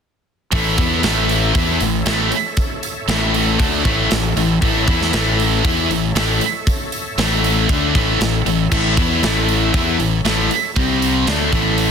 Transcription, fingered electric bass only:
0.53 0.76 A1 medium
0.78 1.02 E2 medium
1.03 1.51 A1 medium
1.55 1.79 E2 medium
1.81 2.05 A1 medium
2.06 2.30 A1 loud
3.08 3.56 A1 loud
3.60 3.83 D2 medium
3.85 4.09 A1 medium
4.11 4.35 A1 medium
4.37 4.60 A1 medium
4.62 4.86 A1 medium
4.88 5.11 E2 loud
5.13 5.61 A1 loud
5.90 6.14 A1 medium
6.15 6.39 A1 loud
7.18 7.65 A1 loud
7.69 7.93 D2 medium
7.95 8.19 A1 medium
8.20 8.44 A1 medium
8.46 8.70 A1 medium
8.72 8.95 A1 medium
8.97 9.21 E2 medium
9.23 9.70 A1 medium
9.74 9.97 E2 loud
9.99 10.23 A1 medium
10.24 10.48 A1 loud
10.76 11.23 C2 loud
11.27 11.51 D2 medium
11.52 11.90 A1 loud

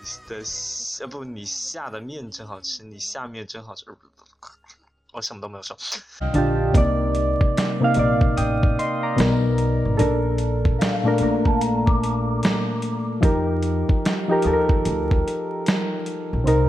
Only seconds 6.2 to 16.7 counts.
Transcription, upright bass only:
6.35 6.70 A#1 medium
6.75 7.33 C2 medium
7.96 8.32 A#1 medium
8.37 8.73 A1 medium
9.18 9.77 B1 medium
9.85 9.97 G#1 medium
10.00 10.71 A#1 loud
11.21 12.38 A#1 medium
13.23 13.82 F2 medium
14.45 14.81 D#2 medium
14.86 15.21 D2 medium
16.33 16.47 A#1 medium
16.47 16.69 C2 medium

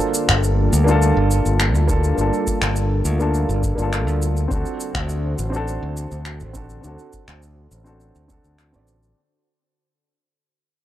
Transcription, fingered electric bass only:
0.29 0.67 G1 medium
0.73 1.11 D2 loud
1.17 1.39 G1 medium
1.46 1.74 G1 medium
1.74 2.13 D2 medium
2.18 2.29 G1 medium
2.62 3.00 G1 medium
3.05 3.44 D2 loud
3.49 3.72 G1 medium
3.78 4.07 G1 medium
4.07 4.46 D2 medium
4.51 4.63 D2 medium
4.95 5.33 D2 loud
5.39 5.77 A1 loud
5.83 6.05 D2 medium
6.12 6.42 D2 medium
6.41 6.79 A1 medium
6.84 6.96 D2 medium
7.28 7.66 D2 medium
7.71 8.10 A1 medium
8.16 8.38 D2 medium
8.45 8.76 D2 medium
8.74 9.12 A1 medium

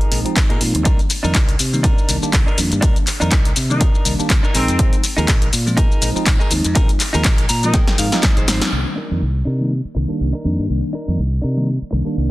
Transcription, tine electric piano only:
0.11 0.23 F3 medium
0.11 0.23 G#3 medium
0.11 0.24 C4 medium
0.11 0.24 D#4 loud
0.25 0.47 F3 medium
0.25 0.47 G#3 medium
0.25 0.47 C4 medium
0.25 0.47 D#4 loud
0.60 0.82 F3 medium
0.60 0.82 G#3 medium
0.60 0.82 C4 medium
0.60 0.82 D#4 medium
0.85 1.08 D#3 medium
0.85 1.08 G3 medium
1.23 1.36 D#3 medium
1.23 1.36 G3 medium
1.23 1.36 A#3 medium
1.23 1.36 D#4 medium
1.73 1.86 D#3 medium
1.73 1.86 G3 medium
1.73 1.86 A#3 medium
1.73 1.86 D#4 medium
2.08 2.20 D#3 medium
2.08 2.20 G3 medium
2.08 2.21 A#3 medium
2.08 2.21 D4 loud
2.22 2.44 D#3 medium
2.22 2.44 G3 medium
2.22 2.44 A#3 medium
2.22 2.44 D4 loud
2.57 2.79 D#3 medium
2.57 2.79 G3 medium
2.57 2.79 A#3 medium
2.57 2.79 D4 medium
3.20 3.33 D#3 medium
3.20 3.33 G3 medium
3.20 3.33 A#3 medium
3.20 3.33 D#4 medium
3.70 3.82 D#3 medium
3.70 3.82 G3 medium
3.70 3.82 A#3 medium
3.70 3.83 D#4 medium
4.05 4.17 D#3 medium
4.05 4.17 G3 medium
4.05 4.17 A#3 medium
4.05 4.17 D4 loud
4.19 4.41 D#3 medium
4.19 4.41 G3 medium
4.19 4.41 A#3 medium
4.19 4.41 D4 loud
4.54 4.76 F3 medium
4.54 4.76 G#3 medium
4.54 4.76 C4 medium
4.54 4.76 D#4 medium
4.79 5.02 G#3 medium
4.79 5.02 C4 medium
4.79 5.02 D#4 medium
5.17 5.30 F3 medium
5.17 5.30 G#3 medium
5.17 5.30 C4 medium
5.17 5.30 F4 medium
5.66 5.79 F3 medium
5.66 5.79 G#3 medium
5.66 5.79 C4 medium
5.66 5.79 F4 medium
6.01 6.14 F3 medium
6.01 6.14 G#3 medium
6.01 6.14 C4 medium
6.01 6.14 D#4 loud
6.15 6.37 F3 medium
6.15 6.37 G#3 medium
6.15 6.38 C4 medium
6.15 6.38 D#4 loud
6.51 6.73 F3 medium
6.51 6.73 G#3 medium
6.51 6.73 C4 medium
6.51 6.73 D#4 loud
6.75 6.98 F3 medium
6.75 6.98 G#3 medium
6.75 6.98 C4 medium
6.75 6.98 D#4 medium
7.14 7.26 F3 medium
7.14 7.27 G#3 medium
7.14 7.27 C4 medium
7.14 7.27 F4 medium
7.63 7.76 F3 medium
7.63 7.76 G#3 medium
7.63 7.76 C4 medium
7.63 7.76 F4 medium
7.98 8.10 F3 medium
7.98 8.11 G#3 medium
7.98 8.11 C4 medium
7.98 8.11 D#4 loud
8.12 8.34 F3 medium
8.12 8.34 G#3 medium
8.12 8.34 C4 medium
8.12 8.35 D#4 loud
8.48 8.69 F3 medium
8.48 8.69 G#3 medium
8.48 8.70 C4 medium
8.48 8.70 D#4 loud
8.72 8.95 D#3 medium
8.72 8.95 G3 medium
8.72 8.95 A#3 medium
8.72 8.95 D4 medium
9.11 9.23 D#3 medium
9.11 9.23 G3 medium
9.11 9.23 A#3 medium
9.11 9.24 D#4 medium
9.60 9.72 D#3 medium
9.60 9.73 G3 medium
9.60 9.73 A#3 medium
9.60 9.73 D#4 medium
9.95 10.07 D#3 medium
9.95 10.07 G3 medium
9.95 10.07 A#3 medium
9.95 10.07 D4 medium
10.08 10.31 D#3 medium
10.08 10.31 G3 medium
10.08 10.31 A#3 medium
10.08 10.31 D4 medium
10.44 10.66 D#3 medium
10.44 10.66 G3 medium
10.44 10.66 A#3 medium
10.44 10.66 D4 medium
10.69 10.91 D#3 medium
10.69 10.92 G3 medium
10.69 10.92 A#3 medium
10.69 10.92 D4 medium
11.07 11.20 D#3 medium
11.07 11.20 G3 medium
11.07 11.20 A#3 medium
11.07 11.20 D#4 medium
11.56 11.69 D#3 medium
11.56 11.69 G3 medium
11.56 11.69 A#3 medium
11.56 11.69 D#4 medium
11.92 12.04 D#3 medium
11.92 12.04 G3 medium
11.92 12.04 A#3 medium
11.92 12.04 D4 medium
12.05 12.27 D#3 medium
12.05 12.28 G3 medium
12.05 12.28 A#3 medium
12.05 12.28 D4 medium

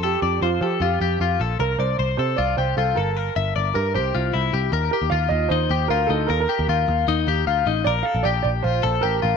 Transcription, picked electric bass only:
0.00 0.15 F2 medium
0.22 0.38 F2 medium
0.41 0.58 F2 medium
0.61 0.77 F3 loud
0.80 0.97 F2 medium
1.00 1.17 F2 medium
1.20 1.36 F2 medium
1.40 1.56 A#1 medium
1.59 1.76 C2 medium
1.78 1.95 C2 medium
1.99 2.15 C2 medium
2.18 2.35 C3 medium
2.38 2.55 C2 medium
2.57 2.74 C2 medium
2.77 2.93 C2 medium
2.96 3.29 G1 medium
3.36 3.52 G1 medium
3.56 3.72 G1 medium
3.75 3.96 G2 medium
3.95 4.11 C2 medium
4.15 4.31 C2 medium
4.34 4.50 C2 medium
4.53 4.70 C2 medium
4.72 4.89 D#2 loud
5.01 5.10 D#2 medium
5.11 5.28 D#2 loud
5.30 5.47 D#2 loud
5.50 5.67 D#2 medium
5.69 5.86 D#2 loud
5.89 6.06 D2 medium
6.09 6.26 D2 medium
6.29 6.45 D#2 medium
6.59 6.67 D#2 medium
6.68 6.85 D#2 medium
6.88 7.04 D#2 loud
7.08 7.24 D#2 medium
7.27 7.43 D#2 loud
7.47 7.63 D2 medium
7.66 7.82 A1 medium
7.85 8.02 A#1 loud
8.14 8.23 A#1 medium
8.24 8.40 A#1 loud
8.44 8.60 A#1 loud
8.64 8.80 A#1 medium
8.84 9.00 A#1 loud
9.04 9.19 A1 medium
9.23 9.36 A1 medium

